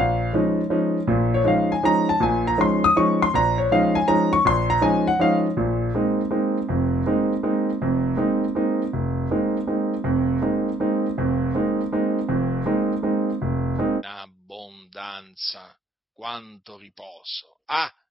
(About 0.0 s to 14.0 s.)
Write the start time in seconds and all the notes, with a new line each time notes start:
Already playing: A#1
0.00 F5
0.33 F3 G#3 C#4 D#4
0.70 F3 G#3 C#4 D#4
1.07 A#1 A#2
1.34 C#5
1.44 F3 G#3 C#4 D#4 F5
1.72 G#5
1.83 F3 G#3 C#4 D#4 A#5
2.09 A5
2.20 A#1 A#2 G#5
2.47 A#5
2.58 F3 G#3 C#4 D#4 C6
2.84 D#6
2.96 F3 G#3 C#4 D#4 C#6
3.22 C6
3.34 A#1 A#5
3.58 C#5
3.72 F3 G#3 C#4 D#4 F5
3.95 G#5
4.08 F3 G#3 C#4 D#4 A#5
4.33 C#6
4.45 A#1 C6
4.70 A#5
4.81 F3 G#3 C#4 D#4 G#5
5.08 F#5
5.19 F3 G#3 C#4 D#4 F5
5.57 A#1 A#2
5.95 G#3 A#3 C4 D#4
6.31 G#3 A#3 C4 D#4
6.69 F1 F2
7.06 G#3 A#3 C4 D#4
7.43 G#3 A#3 C4 D#4
7.82 F1 F2
8.17 G#3 A#3 C4 D#4
8.55 G#3 A#3 C4 D#4
8.93 F1
9.31 G#3 A#3 C4 D#4
9.67 G#3 A#3 C4 D#4
10.04 F1 F2
10.42 G#3 A#3 C4 D#4
10.80 G#3 A#3 C4 D#4
11.18 F1 F2
11.55 G#3 A#3 C4 D#4
11.92 G#3 A#3 C4 D#4
12.29 F1 F2
12.66 G#3 A#3 C4 D#4
13.03 G#3 A#3 C4 D#4
13.42 F1
13.79 G#3 A#3 C4 D#4